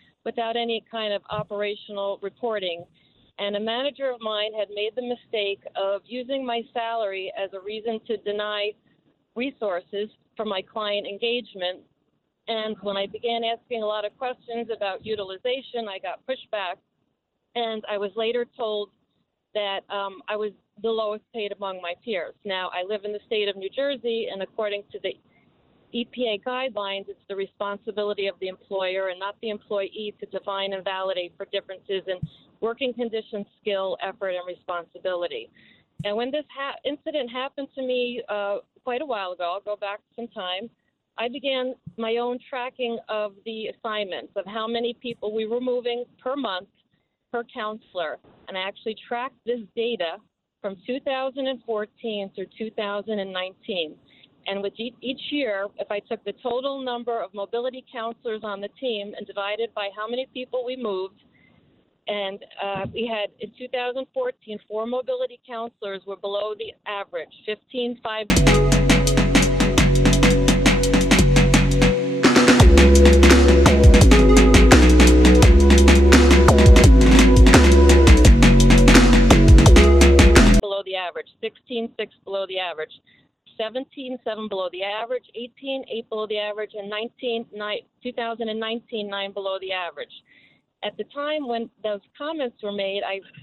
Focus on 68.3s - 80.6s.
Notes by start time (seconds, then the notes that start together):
Already playing: C#4 F#4 B4 E5
68.36 F#1, closed hi-hat
68.47 G#4, snare
68.54 closed hi-hat
68.72 snare, closed hi-hat
68.90 snare, closed hi-hat
69.07 closed hi-hat
69.17 snare
69.35 snare
69.42 closed hi-hat
69.60 snare, closed hi-hat
69.78 F#1, snare, closed hi-hat
69.95 closed hi-hat
70.05 snare
70.13 closed hi-hat
70.23 snare
70.30 closed hi-hat
70.48 snare, closed hi-hat
70.66 snare
70.83 closed hi-hat
70.94 snare
71.01 closed hi-hat
71.11 snare
71.19 F#1, closed hi-hat
71.36 snare, closed hi-hat
71.54 snare, closed hi-hat
71.71 closed hi-hat
71.82 snare
72.24 snare
72.36 snare
72.48 snare
72.60 C#2, kick, snare, closed hi-hat
72.77 snare, open hi-hat
72.95 closed hi-hat
73.05 snare
73.13 closed hi-hat
73.23 snare
73.31 snare, closed hi-hat
73.48 snare
73.66 C#2, snare, closed hi-hat
73.84 kick, closed hi-hat
73.94 snare, open hi-hat
74.01 G#1, kick, closed hi-hat
74.11 G#4, snare
74.19 open hi-hat
74.29 G#4
74.37 snare, closed hi-hat
74.54 kick, snare, closed hi-hat
74.72 B1, snare, closed hi-hat
74.82 snare
74.90 open hi-hat
75.00 snare
75.07 closed hi-hat
75.25 snare, closed hi-hat
75.35 open hi-hat
75.42 C#2, kick, snare, closed hi-hat
75.60 open hi-hat
75.70 snare
75.78 closed hi-hat
75.88 snare
75.95 closed hi-hat
76.13 snare, closed hi-hat
76.31 snare
76.48 C#2, closed hi-hat
76.58 snare
76.66 kick, closed hi-hat
76.76 snare, open hi-hat
76.84 G#1, kick, closed hi-hat
77.01 snare, open hi-hat
77.06 snare
77.11 snare
77.15 snare
77.19 snare, closed hi-hat
77.37 kick, closed hi-hat
77.46 snare
77.54 C#2, snare, closed hi-hat
77.64 snare
77.72 open hi-hat
77.89 snare, closed hi-hat
78.03 C2, kick, snare, closed hi-hat
78.17 open hi-hat
78.25 F#1 C#4, kick, snare, closed hi-hat
78.43 snare, open hi-hat
78.55 F#4 B4
78.60 closed hi-hat
78.65 E5
78.70 snare
78.78 closed hi-hat
78.88 snare
78.95 snare, closed hi-hat
79.13 snare
79.30 F#1, snare, closed hi-hat
79.48 kick, closed hi-hat
79.58 snare, open hi-hat
79.66 C#2, kick, closed hi-hat
79.76 G#4, snare
79.84 open hi-hat
80.01 snare, closed hi-hat
80.19 kick, snare, closed hi-hat
80.36 E1, snare, closed hi-hat
80.47 snare
80.54 open hi-hat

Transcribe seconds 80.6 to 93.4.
below the average 16 6 below the average 17 7 below the average 18 8 below the average and 19 9, 2019 9 below the average. At the time when those comments were made i